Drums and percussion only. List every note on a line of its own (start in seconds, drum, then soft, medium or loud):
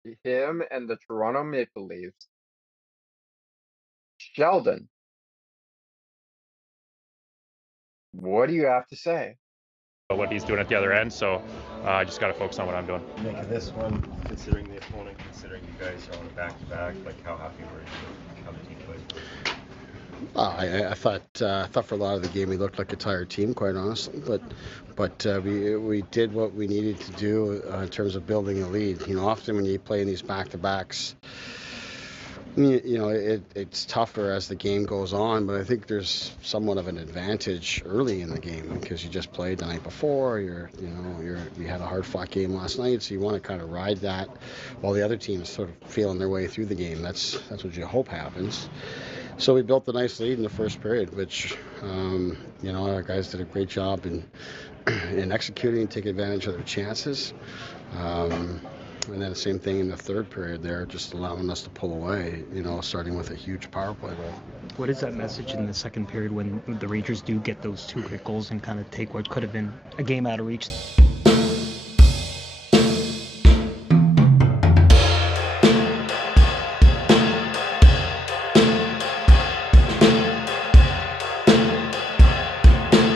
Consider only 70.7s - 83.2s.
70.98 kick medium
71.25 snare loud
71.25 open hi-hat medium
71.99 kick loud
71.99 open hi-hat medium
72.73 snare loud
72.73 open hi-hat medium
73.45 kick medium
73.45 snare medium
73.91 high tom medium
74.17 mid tom medium
74.40 mid tom medium
74.63 floor tom loud
74.77 floor tom medium
74.90 kick loud
74.90 crash loud
74.90 crash medium
75.36 crash medium
75.63 snare loud
75.63 crash medium
76.09 crash medium
76.37 kick medium
76.37 crash medium
76.82 kick medium
76.82 crash medium
77.09 snare loud
77.09 crash medium
77.54 crash medium
77.82 kick loud
77.82 crash medium
78.28 crash medium
78.55 snare loud
78.55 crash medium
79.00 crash medium
79.28 kick medium
79.28 crash medium
79.73 kick medium
79.73 crash medium
79.88 snare soft
80.01 snare loud
80.01 crash medium
80.47 crash medium
80.74 kick loud
80.74 crash medium
81.20 crash medium
81.47 snare loud
81.47 crash medium
81.93 crash medium
82.19 kick medium
82.19 crash medium
82.64 kick medium
82.64 snare soft
82.64 crash medium
82.92 snare loud
82.92 crash medium